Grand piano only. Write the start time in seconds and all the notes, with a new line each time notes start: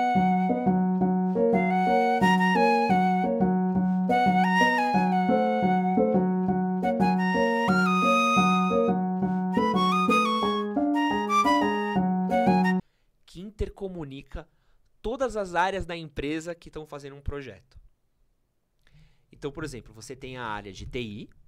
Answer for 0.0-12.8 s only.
0.15 F#3 F#4 F#5
0.49 B3 B4 D#5
0.66 F#3 F#4 F#5
1.01 F#3 F#4 F#5
1.35 A#3 A#4 C#5
1.53 F#3 F#4 F#5
1.86 A#3 A#4 C#5
2.21 F#3 F#4 F#5
2.55 A#3 A#4 C#5
2.89 F#3 F#4 F#5
3.23 A#3 A#4 C#5
3.40 F#3 F#4 F#5
3.75 F#3 F#4 F#5
4.08 B3 B4 D#5
4.26 F#3 F#4 F#5
4.60 B3 B4 D#5
4.94 F#3 F#4 F#5
5.29 A3 A4 C5
5.62 F#3 F#4 F#5
5.97 A3 A4 C5
6.14 F#3 F#4 F#5
6.48 F#3 F#4 F#5
6.82 A#3 A#4 C#5
7.00 F#3 F#4 F#5
7.34 A#3 A#4 C#5
7.68 F#3 F#4 F#5
8.02 A#3 A#4 C#5
8.36 F#3 F#4 F#5
8.70 A#3 A#4 C#5
8.88 F#3 F#4 F#5
9.22 F#3 F#4 F#5
9.57 A3 A4 B4
9.73 F#3 F#4 F#5
10.08 A3 A4 B4
10.42 G#3 G#4 G#5
10.76 D4 D5 F5
11.11 G#3 G#4 G#5
11.44 D4 D5 F5
11.61 G#3 G#4 G#5
11.95 F#3 F#4 F#5
12.29 A#3 A#4 C#5
12.46 F#3 F#4 F#5